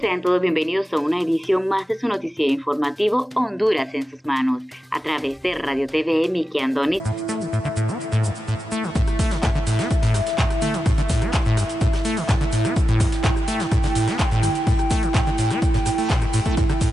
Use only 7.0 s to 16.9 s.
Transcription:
Already playing: analog synth pad E4 E5
7.05 acid bass A2, open hi-hat, shaker
7.17 closed hi-hat, shaker
7.28 acid bass A3, snare, closed hi-hat, shaker
7.41 acid bass D3, shaker
7.53 acid bass A2, closed hi-hat, shaker
7.65 acid bass D3, shaker
7.76 acid bass A2, closed hi-hat, shaker
7.89 acid bass C4, closed hi-hat, shaker
8.00 closed hi-hat, shaker
8.12 acid bass A2, snare, shaker
8.24 acid bass G2, closed hi-hat, shaker
8.35 shaker
8.48 acid bass A2, closed hi-hat, shaker
8.59 shaker
8.72 acid bass A3, closed hi-hat, shaker
8.84 acid bass D3, shaker
8.95 acid bass A2, analog synth pad E4 E5, kick, closed hi-hat, shaker
9.07 cross-stick, closed hi-hat, shaker
9.19 acid bass A3, kick, closed hi-hat, open hi-hat, shaker
9.30 acid bass D3, snare, closed hi-hat, shaker
9.43 acid bass A2, kick, cross-stick, snare, clap, closed hi-hat, shaker
9.55 acid bass D3, shaker
9.67 acid bass A2, closed hi-hat, open hi-hat, shaker
9.79 acid bass C4, cross-stick, snare, closed hi-hat, shaker
9.90 kick, closed hi-hat, shaker
10.02 acid bass A2, snare, open hi-hat, shaker
10.14 acid bass G2, cross-stick, closed hi-hat, open hi-hat, shaker
10.27 snare, closed hi-hat, shaker
10.38 acid bass A2, kick, snare, clap, closed hi-hat, shaker
10.50 cross-stick, closed hi-hat, shaker
10.61 acid bass A3, closed hi-hat, open hi-hat, mid tom, shaker
10.74 acid bass D3, closed hi-hat, shaker
10.86 acid bass A2, kick, cross-stick, closed hi-hat, open hi-hat, shaker
10.98 acid bass D3, closed hi-hat, shaker
11.09 acid bass A2, kick, snare, closed hi-hat, open hi-hat, shaker
11.22 acid bass C4, cross-stick, closed hi-hat, shaker
11.33 kick, snare, clap, closed hi-hat, shaker
11.46 acid bass A2, shaker
11.57 acid bass G2, cross-stick, closed hi-hat, open hi-hat, shaker
11.70 closed hi-hat, shaker
11.81 acid bass A2, kick, closed hi-hat, shaker
11.93 cross-stick, snare, closed hi-hat, shaker
12.05 acid bass A3, closed hi-hat, open hi-hat, shaker
12.17 acid bass D3, open hi-hat, shaker
12.29 acid bass A2, kick, cross-stick, snare, clap, closed hi-hat, shaker
12.41 acid bass D3, closed hi-hat, shaker
12.52 acid bass A2, closed hi-hat, open hi-hat, shaker
12.65 acid bass C4, cross-stick, closed hi-hat, shaker
12.76 analog synth pad G5, kick, closed hi-hat, shaker
12.88 acid bass A2, closed hi-hat, shaker
13.00 acid bass G2, kick, cross-stick, closed hi-hat, open hi-hat, shaker
13.12 snare, closed hi-hat, shaker
13.23 acid bass A2, kick, snare, clap, closed hi-hat, shaker
13.36 cross-stick, shaker
13.47 acid bass A3, closed hi-hat, open hi-hat, shaker
13.59 acid bass D3, snare, closed hi-hat, shaker
13.71 acid bass A2, kick, cross-stick, closed hi-hat, shaker
13.83 acid bass D3, snare, open hi-hat, shaker
13.95 acid bass A2, closed hi-hat, open hi-hat, shaker
14.08 acid bass C4, cross-stick, snare, closed hi-hat, shaker
14.19 kick, snare, clap, closed hi-hat, shaker
14.31 acid bass A2, closed hi-hat, shaker
14.43 acid bass G2, cross-stick, closed hi-hat, open hi-hat, mid tom, shaker
14.55 closed hi-hat, shaker
14.67 acid bass A2, kick, closed hi-hat, open hi-hat, shaker
14.79 cross-stick, closed hi-hat, shaker
14.90 acid bass A3, kick, snare, closed hi-hat, open hi-hat, shaker
15.03 acid bass D3, closed hi-hat, shaker
15.14 acid bass A2, kick, cross-stick, snare, clap, closed hi-hat, shaker
15.26 acid bass D3, shaker
15.38 acid bass A2, closed hi-hat, open hi-hat, shaker
15.50 acid bass C4, cross-stick, closed hi-hat, shaker
15.62 kick, closed hi-hat, shaker
15.74 acid bass A2, snare, closed hi-hat, shaker
15.86 acid bass A2, cross-stick, closed hi-hat, open hi-hat, shaker
15.98 acid bass A3, open hi-hat, shaker
16.09 acid bass A2, kick, snare, clap, closed hi-hat, shaker
16.21 acid bass G2, cross-stick, closed hi-hat, shaker
16.33 acid bass A2, closed hi-hat, open hi-hat, shaker
16.45 acid bass A3, kick, closed hi-hat, shaker
16.57 acid bass A2, analog synth pad E5, kick, closed hi-hat, shaker
16.69 acid bass D3, cross-stick, closed hi-hat, shaker
16.81 acid bass A2, kick, closed hi-hat, open hi-hat, shaker

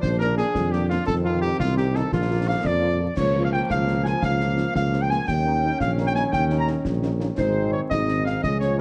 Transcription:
Already playing: trombone section F3 D4
0.01 tuba A#1, woodwind section C5, cornet C5, concert bass drum, snare
0.19 french horn section F3 A#3 D4, woodwind section A#4, cornet A#4, snare
0.37 french horn section F3 A#3 D4, woodwind section G#4, cornet G#4, snare
0.55 tuba F2, concert bass drum, snare
0.71 french horn section F3 A#3 D4, cornet G4, woodwind section G4, snare
0.89 french horn section F3 A#3 D4, cornet F4, woodwind section F4, snare
1.06 tuba F2, trombone section D#3 C4, cornet A4, woodwind section A4, concert bass drum, snare
1.24 french horn section F3 C4 D#4, cornet F4, woodwind section F4
1.41 french horn section F3 C4 D#4, cornet G4, woodwind section G4
1.60 tuba C2, cornet F4, woodwind section F4, concert bass drum, snare
1.76 french horn section F3 C4 D#4, cornet G4, woodwind section G4, snare
1.94 french horn section F3 C4 D#4, cornet A4, woodwind section A4, snare
2.11 tuba A#1, trombone section F3 A#3, woodwind section F4, cornet F4, concert bass drum, snare
2.29 french horn section F3 A#3 F4
2.46 french horn section F3 A#3 F4, woodwind section F5, cornet F5
2.64 tuba F2, woodwind section D5, cornet D5, concert bass drum, snare
2.81 french horn section F3 A#3 F4
2.98 french horn section F3 A#3 F4
3.16 tuba C#2, trombone section F3 A#3, woodwind section C#5, cornet C#5, concert bass drum, snare, crash
3.35 french horn section F3 A#3 F4
3.43 woodwind section F5, cornet F5
3.52 french horn section F3 A#3 F4, cornet G5, woodwind section G5
3.70 tuba C#2, cornet F5, woodwind section F5, concert bass drum, snare
3.87 french horn section F3 A#3 F4, snare
4.04 french horn section F3 A#3 F4, woodwind section G#5, cornet G#5, snare
4.21 tuba C#2, woodwind section F5, cornet F5, concert bass drum, snare
4.40 french horn section F3 A#3 F4, snare
4.57 french horn section F3 A#3 F4, snare
4.75 tuba C#2, woodwind section F5, cornet F5, concert bass drum, snare
4.93 french horn section F3 A#3 F4, snare
5.02 woodwind section G5, cornet G5
5.10 french horn section F3 A#3 F4, woodwind section G#5, cornet G#5, snare
5.28 tuba D#2, trombone section D#3 C#4, cornet G5, woodwind section G5, concert bass drum, snare
5.45 french horn section A#3 C#4 D#4
5.64 french horn section A#3 C#4 D#4
5.80 tuba A#1, cornet F5, woodwind section F5, concert bass drum, snare
5.98 french horn section A#3 C#4 D#4, snare
6.07 cornet G5, woodwind section G5
6.15 french horn section A#3 C#4 D#4, woodwind section G#5, cornet G#5, snare
6.32 tuba D#2, woodwind section G5, cornet G5, concert bass drum, snare
6.50 french horn section A#3 C#4 D#4, snare
6.58 woodwind section A#5, cornet A#5
6.67 french horn section A#3 C#4 D#4, snare
6.85 tuba A#1, concert bass drum, snare
7.03 french horn section A#3 C#4 D#4, snare
7.20 french horn section A#3 C#4 D#4, snare
7.37 tuba G#1, trombone section D#3 C4, french horn section G#3 C4 D#4, woodwind section C5, cornet C5, concert bass drum, snare, crash
7.72 woodwind section C#5, cornet C#5
7.90 tuba G#1, french horn section G#3 C4 D#4, cornet D#5, woodwind section D#5, concert bass drum, snare
8.08 snare
8.25 woodwind section F5, cornet F5, snare
8.42 tuba C#2, trombone section F3 C#4, french horn section G#3 C#4 F4, woodwind section D#5, cornet D#5, concert bass drum, snare
8.60 cornet C#5, woodwind section C#5, snare

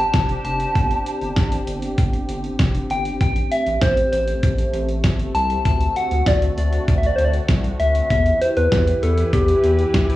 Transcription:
Already playing: analog synth pad C4 D4 G4
0.00 soft synth lead A5
0.14 analog synth bass F1, kick, snare, closed hi-hat
0.30 closed hi-hat
0.45 analog synth bass F1, soft synth lead A5, closed hi-hat
0.60 closed hi-hat
0.76 analog synth bass G1, kick, closed hi-hat
0.91 closed hi-hat
1.06 closed hi-hat
1.21 analog synth bass G1, closed hi-hat
1.36 analog synth bass G1, kick, snare, closed hi-hat
1.52 closed hi-hat
1.68 analog synth bass G1, closed hi-hat
1.82 closed hi-hat
1.98 analog synth bass G1, kick, closed hi-hat
2.13 closed hi-hat
2.29 analog synth bass G1, closed hi-hat
2.44 closed hi-hat
2.59 analog synth bass F1, kick, snare, closed hi-hat
2.75 closed hi-hat
2.90 analog synth bass G1, soft synth lead G5, closed hi-hat
3.05 closed hi-hat
3.20 analog synth bass A1, analog synth pad A3, soft synth lead G5, kick, closed hi-hat
3.36 closed hi-hat
3.51 soft synth lead E5, closed hi-hat
3.66 analog synth bass A1, closed hi-hat
3.81 analog synth bass A1, soft synth lead C5, kick, snare, closed hi-hat
3.97 closed hi-hat
4.12 analog synth bass A1, soft synth lead C5, closed hi-hat
4.27 closed hi-hat
4.43 analog synth bass A1, kick, closed hi-hat
4.58 closed hi-hat
4.73 analog synth bass A1, closed hi-hat
4.89 closed hi-hat
5.04 analog synth bass G1, kick, snare, closed hi-hat
5.20 closed hi-hat
5.35 analog synth bass C2, soft synth lead A5, closed hi-hat
5.50 closed hi-hat
5.65 analog synth bass D2, analog synth pad D3 F#4, soft synth lead A5, kick, closed hi-hat
5.81 closed hi-hat
5.96 soft synth lead F#5, closed hi-hat
6.11 analog synth bass D2, closed hi-hat
6.26 analog synth bass D2, soft synth lead D5, kick, snare, closed hi-hat
6.42 closed hi-hat
6.57 analog synth bass D2, soft synth lead D5, closed hi-hat
6.72 closed hi-hat
6.88 analog synth bass D2, kick, closed hi-hat
6.98 soft synth lead E5
7.03 soft synth lead D5, closed hi-hat
7.16 analog synth bass D2, soft synth lead C5, closed hi-hat
7.25 soft synth lead D5
7.34 closed hi-hat
7.49 analog synth bass C2, kick, snare, closed hi-hat
7.65 closed hi-hat
7.80 analog synth bass D2, soft synth lead E5, closed hi-hat
7.95 closed hi-hat
8.10 analog synth bass E2, analog synth pad E3 E4 G4 B4, soft synth lead E5, kick, closed hi-hat
8.26 closed hi-hat
8.41 soft synth lead C5, closed hi-hat
8.56 analog synth bass E2, soft synth lead B4, closed hi-hat
8.71 analog synth bass E2, kick, snare, closed hi-hat
8.87 closed hi-hat
9.02 analog synth bass E2, soft synth lead A4, closed hi-hat
9.17 closed hi-hat
9.33 analog synth bass E2, soft synth lead G4, kick, closed hi-hat
9.48 closed hi-hat
9.64 analog synth bass E2, closed hi-hat
9.79 closed hi-hat
9.94 analog synth bass D2, kick, snare, closed hi-hat
10.10 closed hi-hat

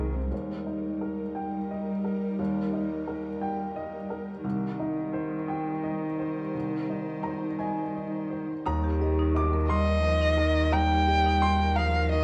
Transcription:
Already playing: upright piano C2 C3 D#4 G#4 A#4 G#5, sub bass C2, cello D#3, ambient pad G#3 D#4 A#4
0.13 cello C3, marimba C5
0.31 upright piano D#2, ambient pad G3 D#4 A#4, cello G3
0.66 upright piano D#4
1.01 upright piano A#4
1.35 upright piano G5
1.71 upright piano D#5
2.04 upright piano A#4
2.39 upright piano D#2
2.73 upright piano D#4
3.08 upright piano A#4
3.41 upright piano G5
3.76 upright piano D#5
4.10 upright piano A#4
4.44 upright piano C2, cello D#3, ambient pad G3 D#4 C5
4.80 upright piano D#4
5.13 upright piano C5
5.48 upright piano G5
5.83 upright piano D#5
6.19 upright piano C5
6.54 upright piano C2
6.90 upright piano D#4
7.23 upright piano C5 A#5
7.59 upright piano D#5 G#5
7.95 upright piano D#5
8.30 upright piano C5
8.65 upright piano D#2 A#5, sub bass D#2, cello D#3, ambient pad G3 D#4 A#4, marimba D#4
8.84 marimba G4
9.00 upright piano G4, marimba D#5
9.19 marimba D#4
9.35 upright piano D#4 D6
9.53 marimba A#4
9.69 cello G3, marimba D#4, upright piano A#4 C6, violin D#5
9.87 marimba A#4
10.02 cello F3, upright piano D#4, marimba A#4
10.21 marimba D#4
10.37 cello D#3, upright piano A#4, marimba D#5
10.56 marimba D#5
10.72 upright piano D#2 A#5, cello G3, marimba D#4, violin G5
10.91 marimba G4
11.07 upright piano G4, marimba D#5
11.26 marimba D#4
11.42 upright piano D#4 C6
11.60 marimba A#4
11.76 cello F3, marimba D#4, upright piano A#4 A#5, violin F5
11.96 marimba A#4
12.12 cello D#3, upright piano D#4, marimba A#4, violin D#5

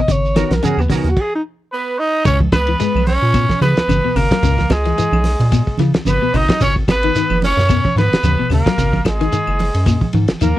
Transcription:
0.00 alto saxophone D#5
0.08 analog synth bass G#1, clean electric guitar C#3, alto saxophone C#5, kick, closed hi-hat, shekere
0.25 shekere
0.36 clean electric guitar D#3 B3 F#4 A#4, snare, closed hi-hat, high conga, claves, shekere
0.50 analog synth bass B1, alto saxophone A#4, snare, closed hi-hat, high conga, shekere
0.63 clean electric guitar C#3 B3 C#4 F#4 A#4, alto saxophone G#4, closed hi-hat, high conga, shekere
0.77 analog synth bass D#2, alto saxophone B3, claves, shekere
0.90 clean electric guitar C#3 B3 C#4 F#4 A#4, alto saxophone D#4, kick, snare, open hi-hat, high conga, low conga, shekere
1.04 analog synth bass D#2, closed hi-hat, shekere
1.09 alto saxophone F#4
1.17 kick, crash
1.21 alto saxophone G#4
1.35 alto saxophone D#4
1.72 tenor saxophone B3, trumpet B4
1.99 tenor saxophone D#4, trumpet D#5
2.25 analog synth bass C#2, clean electric guitar C#3, tenor saxophone C#4, trumpet C#5, kick, ride bell, low conga, shekere
2.40 kick, high conga
2.52 analog synth bass C#2, tenor saxophone B3, trumpet B4, kick, snare, ride bell, high conga, claves, shekere
2.67 clean electric guitar E3, ride bell
2.80 clean electric guitar G#3, snare, ride bell, shekere
2.95 analog synth bass B1, high conga, claves
3.07 tenor saxophone C#4, trumpet C#5, open hi-hat, high conga, shekere
3.22 analog synth bass A#2
3.34 clean electric guitar B2, kick, ride bell, claves, shekere
3.49 kick, snare, high conga
3.61 analog synth bass C#3, clean electric guitar E3, tenor saxophone B3, trumpet B4, snare, ride bell, high conga, shekere
3.76 analog synth bass C#2, snare, ride bell
3.88 analog synth bass G#1, clean electric guitar C#3, ride bell, high conga, claves, shekere
4.04 analog synth bass C#2, clean electric guitar B2
4.15 analog synth bass G#1, clean electric guitar C#3, tenor saxophone A#3, trumpet A#4, open hi-hat, low conga, claves, shekere
4.31 clean electric guitar F#3, kick, snare, ride bell
4.43 analog synth bass C#2, clean electric guitar C#3, kick, ride bell, low conga, shekere
4.58 kick, snare, high conga
4.70 analog synth bass C#2, tenor saxophone G#3, trumpet G#4, kick, snare, ride bell, high conga, claves, shekere
4.85 clean electric guitar E3, snare, ride bell
4.98 clean electric guitar E3, ride bell, shekere
5.12 analog synth bass B1, high conga, claves
5.24 snare, open hi-hat, high conga, shekere
5.40 analog synth bass A#2, ride bell, low conga
5.52 clean electric guitar B2, kick, ride bell, claves, shekere
5.67 kick
5.78 analog synth bass C#3, clean electric guitar E3, snare, ride bell, high conga, shekere
5.94 analog synth bass C#2, snare, ride bell
6.05 analog synth bass G#1, clean electric guitar C#3, tenor saxophone B3, trumpet B4, snare, ride bell, high conga, claves, shekere
6.22 analog synth bass C#2, clean electric guitar B2
6.33 analog synth bass G#1, clean electric guitar C#3, tenor saxophone D#4, trumpet D#5, open hi-hat, low conga, claves, shekere
6.49 clean electric guitar F#3, kick, snare, ride bell
6.61 analog synth bass G#1, clean electric guitar C#3, tenor saxophone C#4, trumpet C#5, kick, ride bell, low conga, shekere
6.76 kick
6.87 analog synth bass G#1, tenor saxophone B3, trumpet B4, kick, snare, ride bell, high conga, claves, shekere
7.03 clean electric guitar D#3, ride bell
7.15 clean electric guitar D#3, snare, ride bell, shekere
7.30 analog synth bass F#1, high conga, claves
7.42 tenor saxophone C#4, trumpet C#5, snare, open hi-hat, high conga, shekere
7.57 analog synth bass F#2, snare, low conga
7.69 clean electric guitar B2, kick, ride bell, claves, shekere
7.85 kick, high conga
7.96 analog synth bass G#2, clean electric guitar D#3, trumpet B4, snare, ride bell, high conga, shekere
8.00 tenor saxophone B3
8.11 analog synth bass G#1, snare, ride bell
8.23 analog synth bass D#2, clean electric guitar C#3, ride bell, high conga, claves, shekere
8.38 analog synth bass G#1, clean electric guitar B2
8.50 analog synth bass D#2, clean electric guitar C#3, open hi-hat, low conga, claves, shekere
8.54 tenor saxophone A#3, trumpet A#4
8.66 clean electric guitar F#3, kick, snare, ride bell
8.78 analog synth bass G#1, clean electric guitar C#3, kick, ride bell, low conga, shekere
8.93 kick, high conga
9.05 analog synth bass G#1, tenor saxophone G#3, trumpet G#4, kick, snare, ride bell, high conga, claves, shekere
9.21 clean electric guitar D#3, snare, ride bell
9.32 clean electric guitar D#3, ride bell, shekere
9.47 analog synth bass F#1, claves
9.59 open hi-hat, high conga, shekere
9.74 analog synth bass F#2, ride bell
9.86 clean electric guitar A#2, kick, ride bell, claves, shekere
10.01 kick, high conga
10.13 analog synth bass G#2, clean electric guitar D#3, ride bell, high conga, shekere
10.28 analog synth bass G#1, snare, ride bell
10.41 analog synth bass D#2, clean electric guitar D#3, tenor saxophone A#3, trumpet A#4, snare, ride bell, high conga, claves, shekere

